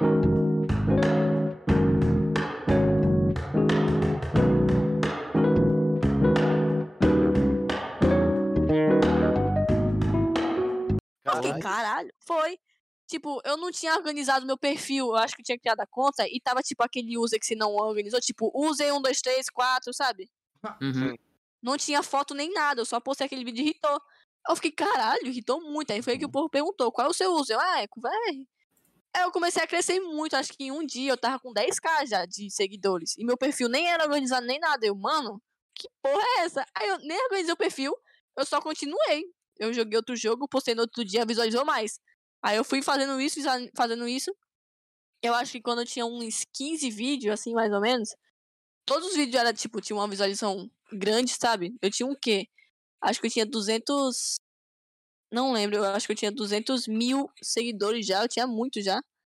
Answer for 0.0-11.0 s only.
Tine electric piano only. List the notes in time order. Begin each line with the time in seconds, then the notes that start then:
0.01 D#3 G#3 C#4 F#4 A#4
0.88 D#3 G#3 C#4 F#4 C5
0.98 C#5
1.67 D#3 G#3 C#4 F#4 A#4
2.67 D#3 G#3 C#4 F#4 C#5
3.54 D#3 G#3 C#4 F#4 G#4
4.34 D#3 G#3 C#4 F#4 B4
5.34 D#3 G#3 C#4 F#4 A#4
5.44 B4
6.21 D#3 G#3 C#4 F#4 B4
7.01 G3 C#4 D#4 F#4 B4
8.01 G3 C#4 D#4 F#4 C5
8.11 C#5
8.87 G3 C#4 D#4 F#4 B4
9.22 D#5
9.36 F#5
9.56 D#5
9.69 A#3 B3 D#4 F#4
10.14 E4
10.57 F#4